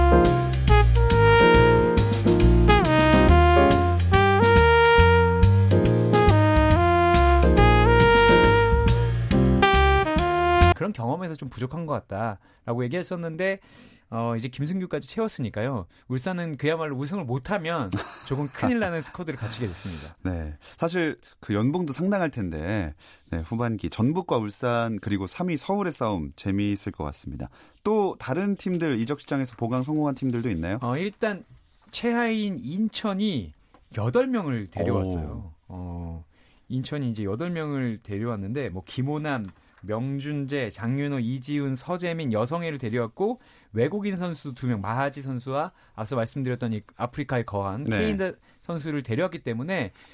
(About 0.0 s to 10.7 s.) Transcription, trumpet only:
0, 0, Header, 1, 2, 480
1, 0, Start_track
1, 0, Tempo, 431655
1, 751, Time_signature, 4, 2, 24, 8
1, 11925, End_track
2, 0, Start_track
2, 0, Title_t, "Trumpet"
2, 0, Program_c, 0, 56
2, 0, Note_on_c, 0, 65, 80
2, 609, Note_off_c, 0, 65, 0
2, 766, Note_on_c, 0, 68, 92
2, 905, Note_off_c, 0, 68, 0
2, 1081, Note_on_c, 0, 70, 108
2, 2468, Note_off_c, 0, 70, 0
2, 2987, Note_on_c, 0, 68, 102
2, 3169, Note_on_c, 0, 63, 88
2, 3186, Note_off_c, 0, 68, 0
2, 3638, Note_off_c, 0, 63, 0
2, 3664, Note_on_c, 0, 65, 85
2, 4397, Note_off_c, 0, 65, 0
2, 4584, Note_on_c, 0, 67, 91
2, 4889, Note_on_c, 0, 70, 106
2, 4905, Note_off_c, 0, 67, 0
2, 6336, Note_off_c, 0, 70, 0
2, 6823, Note_on_c, 0, 68, 82
2, 7019, Note_on_c, 0, 63, 90
2, 7036, Note_off_c, 0, 68, 0
2, 7520, Note_on_c, 0, 65, 83
2, 7536, Note_off_c, 0, 63, 0
2, 8290, Note_off_c, 0, 65, 0
2, 8422, Note_on_c, 0, 68, 91
2, 8739, Note_on_c, 0, 70, 109
2, 8756, Note_off_c, 0, 68, 0
2, 10183, Note_off_c, 0, 70, 0
2, 10703, Note_on_c, 0, 67, 105
2, 11133, Note_off_c, 0, 67, 0
2, 11176, Note_on_c, 0, 63, 80
2, 11331, Note_on_c, 0, 65, 95
2, 11348, Note_off_c, 0, 63, 0
2, 11925, Note_off_c, 0, 65, 0
2, 11925, End_track
0, 0, End_of_file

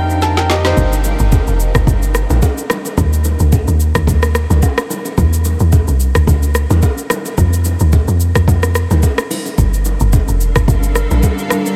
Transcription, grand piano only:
0, 0, Header, 1, 2, 480
1, 0, Start_track
1, 0, Key_signature, -2, "minor"
1, 0, Tempo, 550459
1, 674, Time_signature, 4, 2, 24, 8
1, 10248, End_track
2, 0, Start_track
2, 0, Title_t, "Grand piano"
2, 0, Program_c, 0, 0
2, 0, Control_c, 0, 64, 127
2, 0, Note_on_c, 0, 55, 74
2, 0, Note_on_c, 0, 60, 68
2, 0, Note_on_c, 0, 63, 68
2, 0, Note_on_c, 0, 65, 69
2, 0, Note_on_c, 0, 70, 82
2, 0, Note_on_c, 0, 79, 72
2, 178, Note_off_c, 0, 79, 0
2, 196, Note_on_c, 0, 81, 71
2, 327, Note_on_c, 0, 79, 64
2, 332, Note_off_c, 0, 70, 0
2, 332, Note_on_c, 0, 70, 53
2, 429, Note_off_c, 0, 79, 0
2, 432, Note_off_c, 0, 70, 0
2, 435, Note_on_c, 0, 75, 73
2, 440, Note_on_c, 0, 67, 63
2, 560, Note_off_c, 0, 75, 0
2, 563, Note_off_c, 0, 67, 0
2, 568, Note_on_c, 0, 72, 64
2, 573, Note_off_c, 0, 63, 0
2, 573, Note_on_c, 0, 63, 55
2, 631, Note_off_c, 0, 55, 0
2, 636, Note_off_c, 0, 60, 0
2, 641, Note_off_c, 0, 81, 0
2, 686, Control_c, 0, 64, 0
2, 695, Note_off_c, 0, 65, 0
2, 795, Note_off_c, 0, 72, 0
2, 798, Note_off_c, 0, 63, 0
2, 10248, End_track
0, 0, End_of_file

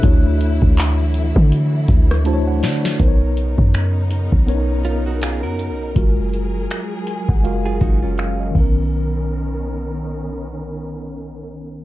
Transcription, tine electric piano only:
0, 0, Header, 1, 2, 480
1, 0, Start_track
1, 0, Tempo, 740741
1, 21, Time_signature, 4, 2, 24, 8
1, 7672, End_track
2, 0, Start_track
2, 0, Title_t, "Tine electric piano"
2, 0, Program_c, 0, 4
2, 0, Control_c, 0, 64, 127
2, 16, Note_on_c, 0, 57, 77
2, 19, Note_on_c, 0, 62, 72
2, 24, Note_on_c, 0, 64, 68
2, 27, Note_on_c, 0, 66, 73
2, 30, Control_c, 0, 64, 0
2, 31, Note_on_c, 0, 73, 88
2, 155, Control_c, 0, 64, 127
2, 910, Note_off_c, 0, 57, 0
2, 912, Note_off_c, 0, 62, 0
2, 914, Note_off_c, 0, 64, 0
2, 916, Note_off_c, 0, 66, 0
2, 918, Note_off_c, 0, 73, 0
2, 1456, Note_on_c, 0, 57, 92
2, 1460, Note_on_c, 0, 62, 89
2, 1464, Note_on_c, 0, 64, 83
2, 1464, Note_on_c, 0, 81, 78
2, 1468, Note_on_c, 0, 66, 88
2, 1473, Note_on_c, 0, 72, 83
2, 1514, Note_on_c, 0, 73, 107
2, 1516, Note_off_c, 0, 72, 0
2, 1592, Note_off_c, 0, 81, 0
2, 1603, Note_on_c, 0, 78, 80
2, 1696, Note_off_c, 0, 78, 0
2, 1705, Note_on_c, 0, 74, 73
2, 1905, Note_off_c, 0, 57, 0
2, 1906, Note_off_c, 0, 62, 0
2, 1909, Note_off_c, 0, 64, 0
2, 1910, Note_off_c, 0, 66, 0
2, 1927, Note_off_c, 0, 74, 0
2, 1934, Note_off_c, 0, 73, 0
2, 1937, Note_on_c, 0, 59, 84
2, 1942, Note_on_c, 0, 63, 77
2, 1948, Note_on_c, 0, 70, 76
2, 1950, Control_c, 0, 64, 0
2, 1953, Note_on_c, 0, 72, 79
2, 1995, Note_on_c, 0, 73, 99
2, 1996, Note_off_c, 0, 72, 0
2, 2058, Control_c, 0, 64, 127
2, 2831, Note_off_c, 0, 59, 0
2, 2834, Note_off_c, 0, 63, 0
2, 2836, Note_off_c, 0, 70, 0
2, 2860, Note_off_c, 0, 73, 0
2, 2895, Note_on_c, 0, 59, 87
2, 2900, Note_on_c, 0, 61, 62
2, 2906, Note_on_c, 0, 70, 81
2, 2911, Note_on_c, 0, 73, 92
2, 2942, Note_on_c, 0, 63, 80
2, 2950, Note_off_c, 0, 61, 0
2, 3790, Note_off_c, 0, 59, 0
2, 3795, Note_off_c, 0, 70, 0
2, 3798, Note_off_c, 0, 73, 0
2, 3813, Note_off_c, 0, 63, 0
2, 3856, Note_on_c, 0, 56, 87
2, 3861, Note_on_c, 0, 65, 76
2, 3866, Note_on_c, 0, 66, 79
2, 3871, Control_c, 0, 64, 0
2, 3872, Note_on_c, 0, 70, 89
2, 3993, Control_c, 0, 64, 127
2, 4583, Note_on_c, 0, 80, 70
2, 4712, Note_off_c, 0, 80, 0
2, 4724, Note_on_c, 0, 78, 70
2, 4750, Note_off_c, 0, 56, 0
2, 4753, Note_off_c, 0, 65, 0
2, 4755, Note_off_c, 0, 66, 0
2, 4758, Note_off_c, 0, 70, 0
2, 4816, Note_off_c, 0, 78, 0
2, 4816, Note_on_c, 0, 56, 83
2, 4821, Note_on_c, 0, 65, 78
2, 4824, Note_on_c, 0, 77, 70
2, 4826, Note_on_c, 0, 66, 76
2, 4832, Note_on_c, 0, 70, 93
2, 5277, Note_off_c, 0, 77, 0
2, 5304, Note_on_c, 0, 77, 70
2, 5432, Note_off_c, 0, 77, 0
2, 5443, Note_on_c, 0, 75, 68
2, 5512, Note_on_c, 0, 51, 73
2, 5533, Note_on_c, 0, 59, 66
2, 5536, Note_off_c, 0, 75, 0
2, 5539, Note_off_c, 0, 56, 0
2, 5541, Note_off_c, 0, 65, 0
2, 5544, Note_off_c, 0, 66, 0
2, 5547, Note_off_c, 0, 70, 0
2, 5550, Control_c, 0, 64, 0
2, 5555, Note_on_c, 0, 61, 68
2, 5576, Note_on_c, 0, 70, 85
2, 5640, Control_c, 0, 64, 127
2, 5789, Control_c, 0, 64, 0
2, 5916, Control_c, 0, 64, 127
2, 7672, Note_off_c, 0, 51, 0
2, 7672, Note_off_c, 0, 59, 0
2, 7672, Note_off_c, 0, 61, 0
2, 7672, Note_off_c, 0, 70, 0
2, 7672, End_track
0, 0, End_of_file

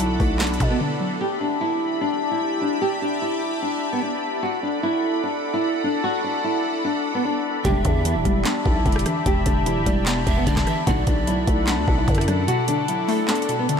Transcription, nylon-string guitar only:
0, 0, Header, 1, 2, 480
1, 0, Start_track
1, 0, Key_signature, 1, "minor"
1, 0, Tempo, 402685
1, 1438, Time_signature, 4, 2, 24, 8
1, 16445, End_track
2, 0, Start_track
2, 0, Title_t, "Nylon-string guitar"
2, 0, Program_c, 0, 24
2, 0, Note_on_c, 0, 64, 80
2, 449, Note_off_c, 0, 64, 0
2, 476, Note_on_c, 0, 62, 79
2, 815, Note_off_c, 0, 62, 0
2, 837, Note_on_c, 0, 59, 85
2, 930, Note_off_c, 0, 59, 0
2, 959, Note_on_c, 0, 62, 84
2, 1410, Note_off_c, 0, 62, 0
2, 1440, Note_on_c, 0, 67, 94
2, 1624, Note_off_c, 0, 67, 0
2, 1677, Note_on_c, 0, 62, 77
2, 1862, Note_off_c, 0, 62, 0
2, 1919, Note_on_c, 0, 64, 88
2, 2370, Note_off_c, 0, 64, 0
2, 2398, Note_on_c, 0, 62, 92
2, 2736, Note_off_c, 0, 62, 0
2, 2758, Note_on_c, 0, 64, 76
2, 3096, Note_off_c, 0, 64, 0
2, 3116, Note_on_c, 0, 62, 81
2, 3302, Note_off_c, 0, 62, 0
2, 3356, Note_on_c, 0, 67, 107
2, 3542, Note_off_c, 0, 67, 0
2, 3596, Note_on_c, 0, 62, 87
2, 3782, Note_off_c, 0, 62, 0
2, 3836, Note_on_c, 0, 64, 91
2, 4288, Note_off_c, 0, 64, 0
2, 4318, Note_on_c, 0, 62, 79
2, 4657, Note_off_c, 0, 62, 0
2, 4680, Note_on_c, 0, 59, 77
2, 4772, Note_off_c, 0, 59, 0
2, 4799, Note_on_c, 0, 62, 79
2, 5250, Note_off_c, 0, 62, 0
2, 5276, Note_on_c, 0, 66, 97
2, 5462, Note_off_c, 0, 66, 0
2, 5517, Note_on_c, 0, 62, 77
2, 5702, Note_off_c, 0, 62, 0
2, 5759, Note_on_c, 0, 64, 93
2, 6210, Note_off_c, 0, 64, 0
2, 6238, Note_on_c, 0, 62, 85
2, 6576, Note_off_c, 0, 62, 0
2, 6599, Note_on_c, 0, 64, 83
2, 6937, Note_off_c, 0, 64, 0
2, 6960, Note_on_c, 0, 62, 85
2, 7144, Note_off_c, 0, 62, 0
2, 7197, Note_on_c, 0, 66, 115
2, 7382, Note_off_c, 0, 66, 0
2, 7438, Note_on_c, 0, 62, 84
2, 7623, Note_off_c, 0, 62, 0
2, 7679, Note_on_c, 0, 64, 81
2, 8130, Note_off_c, 0, 64, 0
2, 8159, Note_on_c, 0, 62, 82
2, 8497, Note_off_c, 0, 62, 0
2, 8519, Note_on_c, 0, 59, 87
2, 8611, Note_off_c, 0, 59, 0
2, 8639, Note_on_c, 0, 62, 83
2, 9090, Note_off_c, 0, 62, 0
2, 9119, Note_on_c, 0, 67, 94
2, 9304, Note_off_c, 0, 67, 0
2, 9359, Note_on_c, 0, 62, 82
2, 9544, Note_off_c, 0, 62, 0
2, 9600, Note_on_c, 0, 64, 85
2, 10050, Note_off_c, 0, 64, 0
2, 10078, Note_on_c, 0, 62, 94
2, 10417, Note_off_c, 0, 62, 0
2, 10438, Note_on_c, 0, 64, 78
2, 10776, Note_off_c, 0, 64, 0
2, 10797, Note_on_c, 0, 62, 77
2, 10982, Note_off_c, 0, 62, 0
2, 11037, Note_on_c, 0, 67, 107
2, 11222, Note_off_c, 0, 67, 0
2, 11279, Note_on_c, 0, 62, 91
2, 11464, Note_off_c, 0, 62, 0
2, 11515, Note_on_c, 0, 64, 88
2, 11968, Note_off_c, 0, 64, 0
2, 11998, Note_on_c, 0, 62, 83
2, 12336, Note_off_c, 0, 62, 0
2, 12359, Note_on_c, 0, 59, 78
2, 12451, Note_off_c, 0, 59, 0
2, 12479, Note_on_c, 0, 62, 78
2, 12930, Note_off_c, 0, 62, 0
2, 12957, Note_on_c, 0, 66, 96
2, 13143, Note_off_c, 0, 66, 0
2, 13199, Note_on_c, 0, 62, 80
2, 13384, Note_off_c, 0, 62, 0
2, 13441, Note_on_c, 0, 64, 91
2, 13891, Note_off_c, 0, 64, 0
2, 13919, Note_on_c, 0, 62, 87
2, 14257, Note_off_c, 0, 62, 0
2, 14279, Note_on_c, 0, 64, 83
2, 14617, Note_off_c, 0, 64, 0
2, 14640, Note_on_c, 0, 62, 88
2, 14824, Note_off_c, 0, 62, 0
2, 14878, Note_on_c, 0, 66, 117
2, 15063, Note_off_c, 0, 66, 0
2, 15118, Note_on_c, 0, 62, 83
2, 15303, Note_off_c, 0, 62, 0
2, 15360, Note_on_c, 0, 64, 83
2, 15810, Note_off_c, 0, 64, 0
2, 15839, Note_on_c, 0, 62, 80
2, 16177, Note_off_c, 0, 62, 0
2, 16199, Note_on_c, 0, 59, 84
2, 16291, Note_off_c, 0, 59, 0
2, 16320, Note_on_c, 0, 62, 81
2, 16445, Note_off_c, 0, 62, 0
2, 16445, End_track
0, 0, End_of_file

